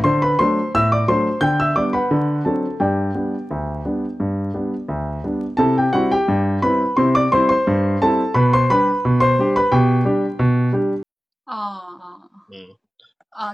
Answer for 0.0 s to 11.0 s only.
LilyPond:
<<
  \new Staff \with { instrumentName = "Grand piano" } { \time 2/4 \key g \major \tempo 4 = 87 <c'' c'''>16 <b' b''>16 <c'' c'''>8 <e'' e'''>16 <d'' d'''>16 <c'' c'''>8 | <g'' g'''>16 <e'' e'''>16 <d'' d'''>16 <b' fis'' b''>8. <a' a''>8 | <g' d'' g''>2~ | <g' d'' g''>4. r8 |
<a' a''>16 <g' g''>16 <fis' fis''>16 <g' g''>8. <b' b''>8 | <c'' c'''>16 <d'' d'''>16 <c'' c'''>16 <c'' c'''>8. <a' a''>8 | <b' b''>16 <c'' c'''>16 <b' b''>8. <c'' c'''>8 <b' b''>16 | <g' g''>4. r8 | }
  \new Staff \with { instrumentName = "Grand piano" } { \time 2/4 \key g \major d8 <fis a d'>8 a,8 <fis a d'>8 | d8 <g b d'>8 d8 <fis c' d'>8 | g,8 <g b d'>8 d,8 <g b d'>8 | g,8 <g b d'>8 d,8 <g b d'>8 |
<c e'>8 <g c' e'>8 g,8 <g c' e'>8 | <c e'>8 <g c' e'>8 g,8 <g c' e'>8 | b,8 <g d' g'>8 b,8 <g d' g'>8 | b,8 <g d' g'>8 b,8 <g d' g'>8 | }
>>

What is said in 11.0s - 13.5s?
啊啊嗯，啊！